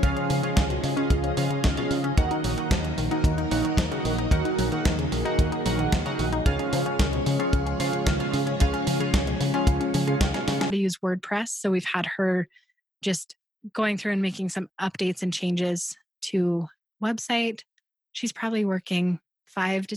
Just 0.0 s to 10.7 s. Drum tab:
HH |xxoxxxoxxxoxxxox|xxoxxxoxxxoxxxox|xxoxxxoxxxoxxxox|xxoxxxoxxxoxxxox|
SD |----o-o-----o---|----o-------o---|----o-o-----o---|----o-------o---|
BD |o---o---o---o---|o---o---o---o---|o---o---o---o---|o---o---o---o---|

HH |xxoxxxoxxxoxxxox|
SD |----o-o-----oooo|
BD |o---o---o---o---|